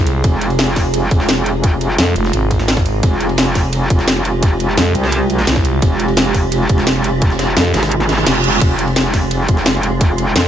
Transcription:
Already playing: C2 C3 G#3 F4 G#4
0.07 closed hi-hat, ride
0.24 F1, kick, closed hi-hat, ride
0.41 closed hi-hat, ride
0.50 ride
0.59 snare, closed hi-hat, ride
0.76 kick, snare, closed hi-hat, open hi-hat
0.94 closed hi-hat, ride
1.11 F1, kick, closed hi-hat, ride
1.20 snare
1.29 snare, closed hi-hat, ride
1.37 snare
1.46 closed hi-hat, ride
1.64 kick, closed hi-hat, ride
1.81 closed hi-hat, ride
1.98 F2, snare, closed hi-hat, ride
2.16 F1, closed hi-hat, ride
2.25 snare
2.33 G#1, closed hi-hat, ride
2.51 kick, closed hi-hat, ride
2.59 snare
2.68 snare, closed hi-hat, ride
2.77 kick, snare
2.86 closed hi-hat, ride
3.03 F1 G4, kick, closed hi-hat, ride
3.21 closed hi-hat, ride
3.29 ride
3.38 snare, closed hi-hat, ride
3.55 kick, snare, closed hi-hat, open hi-hat
3.73 closed hi-hat, ride
3.90 F1, kick, closed hi-hat, ride
3.99 snare
4.08 snare, closed hi-hat, ride
4.16 snare
4.25 closed hi-hat, ride
4.43 kick, closed hi-hat, ride
4.60 closed hi-hat, ride
4.77 F2, snare, closed hi-hat, ride
4.95 C2, closed hi-hat, ride
5.04 snare
5.12 closed hi-hat, ride
5.30 closed hi-hat, ride
5.39 snare
5.47 C2, snare, closed hi-hat, ride
5.56 kick, snare
5.65 closed hi-hat, ride
5.82 F1, kick, closed hi-hat, ride
6.00 closed hi-hat, ride
6.08 ride
6.17 snare, closed hi-hat, ride
6.34 kick, closed hi-hat, open hi-hat
6.52 closed hi-hat, ride
6.69 F1, kick, closed hi-hat, ride
6.78 snare
6.87 snare, closed hi-hat, ride
6.96 snare
7.04 closed hi-hat, ride
7.22 kick, closed hi-hat, ride
7.30 snare
7.39 snare, closed hi-hat, ride
7.57 F2, snare, closed hi-hat, ride
7.74 G#1, snare, closed hi-hat, ride
7.83 snare, ride
7.92 closed hi-hat, reverse cymbal
8.00 snare
8.09 snare, closed hi-hat, ride
8.18 snare
8.26 F1, snare, closed hi-hat, ride
8.35 ride
8.44 closed hi-hat
8.61 F1 G#4, kick, closed hi-hat, ride, crash
8.79 closed hi-hat, ride
8.88 ride
8.96 snare, closed hi-hat, ride
9.14 kick, snare, closed hi-hat, open hi-hat
9.31 closed hi-hat, ride
9.49 F1, kick, closed hi-hat, ride
9.57 snare
9.66 snare, closed hi-hat, ride
9.75 snare
9.83 closed hi-hat, ride
10.01 kick, closed hi-hat, ride
10.18 closed hi-hat, ride
10.36 F2, snare, closed hi-hat, ride

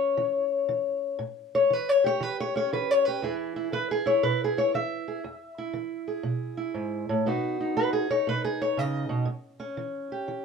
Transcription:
Already playing: E3 C#4 C#5
0.17 E3
0.69 E3
1.19 A2
1.55 C#5
1.70 E3 B4
1.89 C#5
2.04 G4 C#5
2.21 E3 B4
2.40 C#5
2.56 C#4 C#5
2.73 E3 B4
2.91 C#5
3.05 G4 B4
3.22 E2 E3 E4 G#4
3.56 E4
3.72 E3 B4
3.91 G#4
4.06 E4 C#5
4.23 B2 B4
4.44 G#4
4.57 E4 C#5
4.74 E3 E5
5.08 G#4
5.24 E2
5.58 E4
5.73 E3
6.08 G#4
6.23 B2
6.57 E4
6.74 G#2
7.09 A2
7.26 B2 B3 D#4 F#4
7.61 D#4
7.77 B3 B4
7.93 G#4
8.10 D#4 C#5
8.27 B2 B4
8.44 G#4
8.62 C#5
8.77 C#3 D#5
9.09 B2
9.25 A2
9.60 C#4
9.77 E3
10.12 G4
10.28 E3

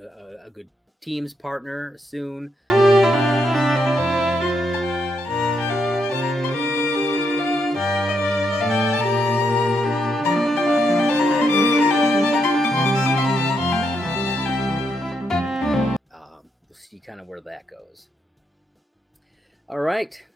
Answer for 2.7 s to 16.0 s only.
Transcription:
2.71 A#2 G4 D5 G5
3.03 E4
3.12 B2 D4 F5 G5
3.45 E4
3.54 C3 D4 E5 G5
3.75 C4 D5
3.86 E4
3.97 F2 E4 C5 A5
4.41 F4 C5 C6
4.74 A5
4.83 G5
5.18 A5
5.28 A#2 D4 A#4 A#5
5.60 G5
5.69 G4 D5 F5
6.02 G5
6.11 C3 F4 C5 A5
6.23 A#5
6.44 C6
6.52 D3 A#4 D6
6.95 G4
7.16 F4
7.39 F5
7.77 G2 A#4 D5 G5
8.08 D#5
8.18 A#4 D5
8.51 D#5
8.61 A2 A4 F5
8.72 G5
8.93 A5
9.00 A#2 G4 A#5
9.24 G4
9.43 A#4
9.84 D4 G4
10.25 D3 F3 D5 A#5
10.36 A#3
10.46 D4
10.56 F4 G5
10.65 D4 F5
10.77 A#3
10.89 F3
10.98 A#3 G5
11.09 D4 C5 A5
11.19 F4 A#5
11.30 D4
11.41 A#3 C6
11.50 G3 A#4 D6
11.62 A#3
11.73 D4
11.81 F4 A#5
11.91 D4 D5 G5
12.02 A#3
12.14 G3
12.23 A#3 A5
12.33 D4 G5 A#5
12.43 F4 C6
12.54 D4
12.64 A#3 D6
12.74 C3 E3 C6
12.85 G3 D6
12.95 C4 E6
13.05 E4 D6
13.15 C4 E5 C6
13.27 G3 A#5
13.37 E3 A5
13.49 G3 A#5
13.59 F2 F3 F5 C6
13.72 A3 G5
13.82 C4 A5
13.94 F4
14.02 C2 E3 E5 A5
14.15 G3
14.26 C4
14.37 E4
14.46 C4 G5
14.58 G3
14.69 E3
14.79 G3
14.90 C4
15.02 E4
15.11 C4
15.21 G3
15.30 F2 C4 F4
15.61 D2 D4
15.72 C2 A3 C4

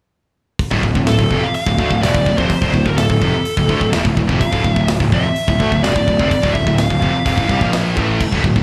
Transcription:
0.59 kick, open hi-hat
0.71 D1 D2 A2, kick
0.83 D1 D2 A2, kick
0.95 D1 D2 A2, kick
1.07 A4, snare, open hi-hat
1.19 D1 D2 A2, kick
1.31 F1 F2 C3, kick
1.44 F5
1.54 F5, open hi-hat
1.67 D1 D2 A2, kick
1.78 D2 D3 A3, kick
1.91 D1 D2 A2, kick
2.03 E1 E2 B2 D5, snare, open hi-hat
2.14 D1 D2 A2, kick
2.26 D1 D2 A2, kick
2.38 F1 F2 C3 C5, kick
2.50 kick, open hi-hat
2.62 D1 D2 A2, kick
2.74 D1 D2 A2, kick
2.85 D1 D2 A2 A#4, kick
2.97 A4, snare, open hi-hat
3.10 D1 D2 A2, kick
3.21 F1 F2 C3, kick
3.45 open hi-hat
3.57 D1 D2 A2, kick
3.68 D2 D3 A3, kick
3.81 D1 D2 A2, kick
3.93 E1 E2 B2, snare, open hi-hat
4.05 D1 D2 A2, kick
4.16 D1 D2 A2, kick
4.27 F1 F2 C3, kick
4.41 F5, kick, open hi-hat
4.51 D1 D2 A2, kick
4.64 D1 D2 A2, kick
4.74 D1 D2 A2 E5, kick
4.88 snare, open hi-hat
5.00 D1 D2 A2, kick
5.12 F1 F2 C3 E5, kick
5.36 open hi-hat
5.48 D1 D2 A2, kick
5.60 D2 D3 A3, kick
5.72 D1 D2 A2, kick
5.83 E1 E2 B2 D5, snare, open hi-hat
5.96 D1 D2 A2, kick
6.08 D1 D2 A2, kick
6.19 F1 F2 C3, kick
6.29 D5, kick, open hi-hat
6.43 D1 D2 A2, kick
6.53 D1 D2 A2 E5, kick
6.67 D1 D2 A2, kick
6.76 F5, snare, open hi-hat
6.90 D1 D2 A2, kick
7.02 F1 F2 C3, kick
7.26 F1 F2 C3, kick, open hi-hat
7.37 A1 A2 E3, kick
7.49 C2 C3 G3, kick
7.61 A#1 A#2 F3 A#3, kick
7.73 snare, open hi-hat
7.96 A1 A2 E3 A3, kick
8.20 kick, crash
8.32 D1 D2 A2, kick
8.44 D1 D2 A2, kick
8.56 D1 D2 A2, kick

